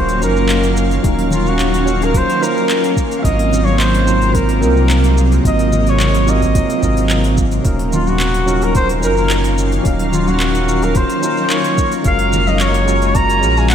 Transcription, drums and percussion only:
0.09 open hi-hat, shaker
0.22 shaker
0.37 shaker
0.49 clap, open hi-hat, shaker
0.63 open hi-hat, shaker
0.77 shaker
0.91 open hi-hat, shaker
1.04 kick, open hi-hat, shaker
1.19 open hi-hat
1.31 low conga, shaker
1.46 high conga, shaker
1.59 clap, open hi-hat, shaker
1.74 open hi-hat, shaker
1.87 shaker
2.02 open hi-hat, shaker
2.14 kick, open hi-hat, shaker
2.30 open hi-hat, shaker
2.43 shaker
2.57 shaker
2.69 clap, open hi-hat, shaker
2.84 open hi-hat, shaker
2.97 kick, shaker
3.11 open hi-hat, shaker
3.24 kick, open hi-hat, shaker
3.39 open hi-hat
3.52 low conga, shaker
3.66 high conga, shaker
3.80 clap, open hi-hat, shaker
3.94 open hi-hat, shaker
4.07 shaker
4.22 open hi-hat, shaker
4.34 kick, open hi-hat, shaker
4.49 open hi-hat, shaker
4.63 shaker
4.77 shaker
4.90 clap, open hi-hat, shaker
5.04 open hi-hat, shaker
5.18 shaker
5.32 open hi-hat, shaker
5.45 kick, open hi-hat, shaker
5.59 open hi-hat, shaker
5.72 low conga, shaker
5.86 open hi-hat, high conga, shaker
6.00 clap, open hi-hat, shaker
6.14 open hi-hat, shaker
6.27 high conga, shaker
6.42 kick, open hi-hat, shaker
6.55 kick, open hi-hat, shaker
6.70 open hi-hat, shaker
6.83 kick, shaker
6.97 open hi-hat, high conga, shaker
7.10 clap, open hi-hat, shaker
7.24 open hi-hat, shaker
7.37 kick, shaker
7.51 open hi-hat, shaker
7.65 kick, open hi-hat, shaker
7.79 open hi-hat
7.93 low conga, shaker
8.07 high conga, shaker
8.20 clap, open hi-hat, shaker
8.34 open hi-hat, shaker
8.48 shaker
8.62 open hi-hat, shaker
8.75 kick, open hi-hat, shaker
8.89 open hi-hat, shaker
9.03 shaker
9.17 shaker
9.30 clap, open hi-hat, shaker
9.44 open hi-hat, shaker
9.58 shaker
9.72 open hi-hat, shaker
9.85 kick, open hi-hat, shaker
9.99 open hi-hat
10.13 low conga, shaker
10.27 high conga, shaker
10.40 clap, open hi-hat, shaker
10.55 open hi-hat, shaker
10.69 shaker
10.82 open hi-hat, shaker
10.95 kick, open hi-hat, shaker
11.10 open hi-hat, shaker
11.23 shaker
11.37 shaker
11.50 clap, open hi-hat, shaker
11.64 open hi-hat, shaker
11.78 kick, shaker
11.92 open hi-hat, shaker
12.04 kick, open hi-hat, shaker
12.19 open hi-hat
12.33 low conga, shaker
12.47 high conga, shaker
12.60 clap, open hi-hat, shaker
12.74 open hi-hat, shaker
12.88 shaker
13.02 open hi-hat, shaker
13.15 kick, open hi-hat, shaker
13.30 open hi-hat, shaker
13.43 shaker
13.57 shaker
13.70 clap, open hi-hat, shaker

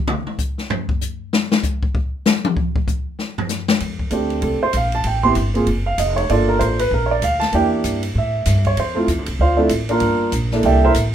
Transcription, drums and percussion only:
0.08 mid tom
0.27 mid tom
0.38 kick, hi-hat pedal
0.58 snare
0.70 floor tom
0.89 kick
1.01 hi-hat pedal
1.33 snare
1.52 snare
1.63 kick, hi-hat pedal
1.83 kick
1.95 kick
2.25 snare, hi-hat pedal
2.45 high tom
2.57 kick
2.76 kick
2.88 kick, hi-hat pedal
3.19 snare
3.38 floor tom
3.49 snare, hi-hat pedal
3.68 snare
3.80 kick, ride
3.99 kick
4.11 kick, hi-hat pedal, ride
4.30 ride
4.42 kick, ride
4.73 kick, hi-hat pedal, ride
4.92 ride
5.04 kick, ride
5.24 kick
5.35 kick, hi-hat pedal, ride
5.55 ride
5.67 kick, ride
5.98 kick, hi-hat pedal, ride
6.18 ride
6.29 kick, ride
6.61 hi-hat pedal, ride
6.79 ride
6.91 kick
7.22 kick, hi-hat pedal, ride
7.41 snare, ride
7.53 kick, ride
7.84 kick, hi-hat pedal, ride
8.03 ride
8.15 kick
8.46 kick, snare, hi-hat pedal, ride
8.65 kick, ride
8.77 kick, ride
9.08 kick, hi-hat pedal, ride
9.26 ride
9.39 kick
9.69 kick, hi-hat pedal, ride
9.89 ride
10.00 kick, ride
10.32 kick, hi-hat pedal, ride
10.51 snare
10.63 kick, ride
10.94 kick, hi-hat pedal, ride

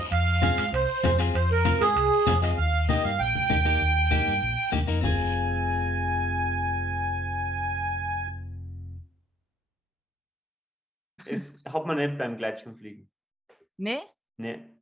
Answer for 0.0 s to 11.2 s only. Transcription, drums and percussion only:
0.12 high timbale
0.42 high conga, high timbale, short guiro
0.58 high timbale, short guiro
0.73 high timbale, long guiro
1.03 high conga, high timbale, short guiro
1.19 high timbale, short guiro
1.35 high timbale, long guiro
1.65 high conga, high timbale, short guiro
1.82 high timbale, short guiro
1.97 high timbale, long guiro
2.27 high conga, high timbale, low timbale, short guiro
2.43 high timbale, short guiro
2.59 long guiro
2.89 high conga, short guiro
3.04 short guiro
3.19 long guiro
3.35 high conga
3.50 high conga, short guiro
3.66 short guiro
3.82 long guiro
4.12 high conga, short guiro
4.28 short guiro
4.43 long guiro
4.73 high conga, short guiro
4.89 short guiro
5.04 low conga, long guiro

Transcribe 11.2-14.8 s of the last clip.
Ist, hat man nicht beim Gleitschirmfliegen. Nee? Nee.